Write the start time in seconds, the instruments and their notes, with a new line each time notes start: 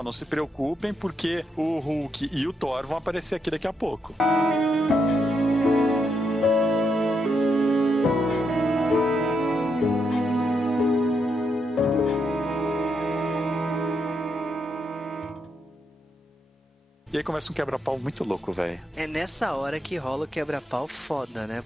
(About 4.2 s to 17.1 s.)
Already playing: felt piano E3 G#4 D#5 F#5, ambient pad E3 G#3 D#5, viola D#4, cello E4
4.51 cello D#4
4.88 felt piano A1 E5, ambient pad A3 C#5, cello C#4, viola C#4
5.64 cello B3, felt piano C#4 E4 A4
6.05 cello A3
6.43 viola E4, felt piano C#5
7.25 cello C#4, viola G#4
8.04 felt piano B1 B4, ambient pad E3 B3 A4, cello E4, viola F#4
8.49 cello D#4, viola E4
8.90 felt piano B3 E4 A4, viola D#4, cello E4
9.39 viola C#4
9.82 felt piano G#2 G#4, cello B3, viola B3, ambient pad D#4 G#4
10.78 felt piano B3 D#4 G#4
11.77 felt piano C#2 C#5, ambient pad E3 D#4 G#4, cello E3, viola D#4
11.85 felt piano C#3
11.92 felt piano D#4
11.98 felt piano G#4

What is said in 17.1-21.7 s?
E aí começa um quebra-pau muito louco, velho. É nessa hora que rola o quebra-pau foda, né?